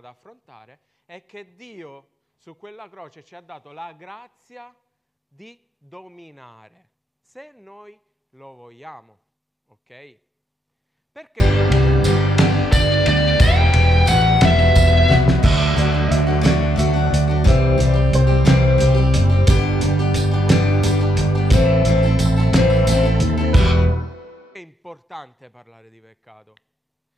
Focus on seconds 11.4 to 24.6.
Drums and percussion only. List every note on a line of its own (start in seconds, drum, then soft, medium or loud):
11.72 ride medium
12.04 ride medium
12.04 tambourine loud
12.38 snare loud
12.38 ride loud
12.38 tambourine soft
12.72 kick medium
12.72 ride medium
12.72 tambourine loud
13.06 ride medium
13.06 tambourine soft
13.40 kick loud
13.40 ride loud
13.40 tambourine loud
13.74 ride medium
14.07 ride medium
14.07 tambourine loud
14.41 snare loud
14.41 ride loud
14.59 tambourine soft
14.75 kick medium
14.75 ride medium
14.75 tambourine loud
15.10 snare medium
15.10 tambourine soft
15.28 snare medium
15.44 kick loud
15.44 crash loud
15.78 closed hi-hat medium
16.12 closed hi-hat medium
16.45 snare loud
16.45 closed hi-hat medium
16.79 closed hi-hat medium
17.14 closed hi-hat medium
17.46 kick loud
17.46 closed hi-hat medium
17.80 closed hi-hat medium
18.13 closed hi-hat medium
18.47 snare loud
18.47 closed hi-hat medium
18.80 closed hi-hat medium
19.14 closed hi-hat medium
19.47 kick loud
19.47 closed hi-hat loud
19.47 tambourine medium
19.81 closed hi-hat medium
20.14 closed hi-hat medium
20.14 tambourine medium
20.49 snare loud
20.49 closed hi-hat medium
20.83 closed hi-hat medium
20.83 tambourine medium
21.17 closed hi-hat medium
21.50 kick loud
21.50 closed hi-hat medium
21.50 tambourine medium
21.85 closed hi-hat medium
22.03 tambourine soft
22.19 closed hi-hat medium
22.19 tambourine medium
22.36 tambourine soft
22.53 snare loud
22.53 closed hi-hat medium
22.70 tambourine soft
22.87 closed hi-hat medium
22.87 tambourine loud
23.05 tambourine soft
23.20 closed hi-hat medium
23.54 kick loud
23.54 crash medium
23.54 tambourine medium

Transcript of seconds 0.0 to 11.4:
ad affrontare e che Dio su quella croce ci ha dato la grazia di dominare, se noi lo vogliamo, ok? Perché